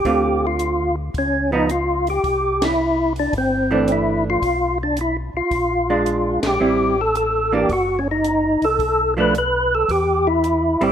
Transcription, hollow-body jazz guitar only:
0, 0, Header, 1, 2, 480
1, 0, Start_track
1, 0, Tempo, 546448
1, 45, Time_signature, 4, 2, 24, 8
1, 9591, End_track
2, 0, Start_track
2, 0, Title_t, "Hollow-body jazz guitar"
2, 0, Program_c, 0, 26
2, 45, Note_on_c, 0, 50, 52
2, 48, Note_on_c, 0, 57, 44
2, 54, Note_on_c, 0, 60, 54
2, 56, Note_on_c, 0, 65, 49
2, 787, Note_off_c, 0, 50, 0
2, 789, Note_off_c, 0, 57, 0
2, 792, Note_off_c, 0, 60, 0
2, 792, Note_off_c, 0, 65, 0
2, 1337, Note_on_c, 0, 53, 69
2, 1341, Note_on_c, 0, 59, 70
2, 1350, Note_on_c, 0, 63, 71
2, 1472, Note_off_c, 0, 53, 0
2, 1474, Note_off_c, 0, 59, 0
2, 1478, Note_off_c, 0, 63, 0
2, 3256, Note_on_c, 0, 52, 61
2, 3264, Note_on_c, 0, 57, 62
2, 3267, Note_on_c, 0, 62, 68
2, 3855, Note_off_c, 0, 52, 0
2, 3859, Note_off_c, 0, 57, 0
2, 3860, Note_off_c, 0, 62, 0
2, 5182, Note_on_c, 0, 56, 60
2, 5183, Note_on_c, 0, 62, 64
2, 5778, Note_off_c, 0, 56, 0
2, 5778, Note_off_c, 0, 62, 0
2, 5799, Note_on_c, 0, 55, 53
2, 5804, Note_on_c, 0, 60, 55
2, 5810, Note_on_c, 0, 64, 56
2, 6095, Note_off_c, 0, 55, 0
2, 6098, Note_off_c, 0, 60, 0
2, 6100, Note_off_c, 0, 64, 0
2, 6607, Note_on_c, 0, 52, 57
2, 6612, Note_on_c, 0, 58, 58
2, 6617, Note_on_c, 0, 62, 66
2, 6746, Note_off_c, 0, 52, 0
2, 6748, Note_off_c, 0, 58, 0
2, 6750, Note_off_c, 0, 62, 0
2, 8053, Note_on_c, 0, 53, 67
2, 8061, Note_on_c, 0, 57, 74
2, 8064, Note_on_c, 0, 62, 67
2, 8189, Note_off_c, 0, 53, 0
2, 8193, Note_off_c, 0, 57, 0
2, 8195, Note_off_c, 0, 62, 0
2, 9494, Note_on_c, 0, 55, 64
2, 9497, Note_on_c, 0, 60, 66
2, 9501, Note_on_c, 0, 64, 60
2, 9591, Note_off_c, 0, 55, 0
2, 9591, Note_off_c, 0, 60, 0
2, 9591, Note_off_c, 0, 64, 0
2, 9591, End_track
0, 0, End_of_file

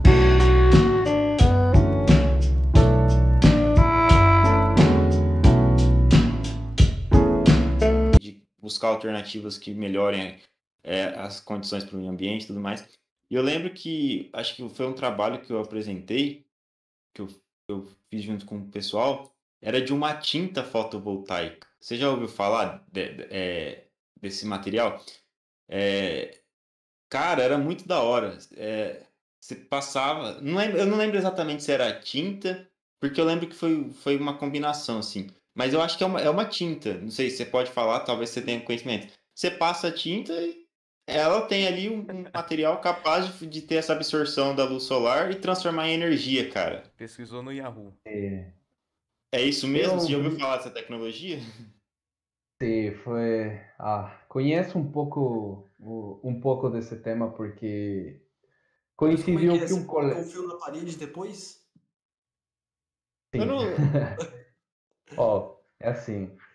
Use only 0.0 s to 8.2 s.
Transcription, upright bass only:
0, 0, Header, 1, 2, 480
1, 0, Start_track
1, 0, Tempo, 674157
1, 36, Time_signature, 4, 2, 24, 8
1, 5819, End_track
2, 0, Start_track
2, 0, Title_t, "Upright bass"
2, 0, Program_c, 0, 32
2, 37, Note_on_c, 0, 35, 96
2, 492, Note_off_c, 0, 35, 0
2, 517, Note_on_c, 0, 32, 83
2, 973, Note_off_c, 0, 32, 0
2, 1001, Note_on_c, 0, 30, 92
2, 1455, Note_off_c, 0, 30, 0
2, 1477, Note_on_c, 0, 36, 83
2, 1933, Note_off_c, 0, 36, 0
2, 1961, Note_on_c, 0, 35, 98
2, 2415, Note_off_c, 0, 35, 0
2, 2435, Note_on_c, 0, 33, 84
2, 2891, Note_off_c, 0, 33, 0
2, 2925, Note_on_c, 0, 30, 91
2, 3377, Note_off_c, 0, 30, 0
2, 3397, Note_on_c, 0, 40, 108
2, 3852, Note_off_c, 0, 40, 0
2, 3879, Note_on_c, 0, 35, 102
2, 4333, Note_off_c, 0, 35, 0
2, 4354, Note_on_c, 0, 33, 89
2, 4839, Note_off_c, 0, 33, 0
2, 4839, Note_on_c, 0, 28, 93
2, 5318, Note_off_c, 0, 28, 0
2, 5318, Note_on_c, 0, 36, 96
2, 5773, Note_off_c, 0, 36, 0
2, 5795, Note_on_c, 0, 35, 96
2, 5819, Note_off_c, 0, 35, 0
2, 5819, End_track
0, 0, End_of_file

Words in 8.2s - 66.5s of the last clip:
de buscar alternativas que melhorem é, as condições para o meio ambiente e tudo mais. E eu lembro que, acho que foi um trabalho que eu apresentei, que eu, eu fiz junto com o pessoal, era de uma tinta fotovoltaica. Você já ouviu falar de, de, é, desse material? É, cara, era muito da hora. É, você passava. Não lembro, eu não lembro exatamente se era tinta, porque eu lembro que foi, foi uma combinação, assim. Mas eu acho que é uma, é uma tinta. Não sei se você pode falar, talvez você tenha conhecimento. Você passa a tinta e ela tem ali um, um material capaz de, de, ter essa absorção da luz solar e transformar em energia, cara. Pesquisou no Yahoo. É, é isso mesmo? Eu... Você já ouviu falar dessa tecnologia? Sim, foi. Ah, conheço um pouco, um pouco desse tema porque coincidiu é que, é? um colega. Na parede depois? Sim. Não... Ó, é assim.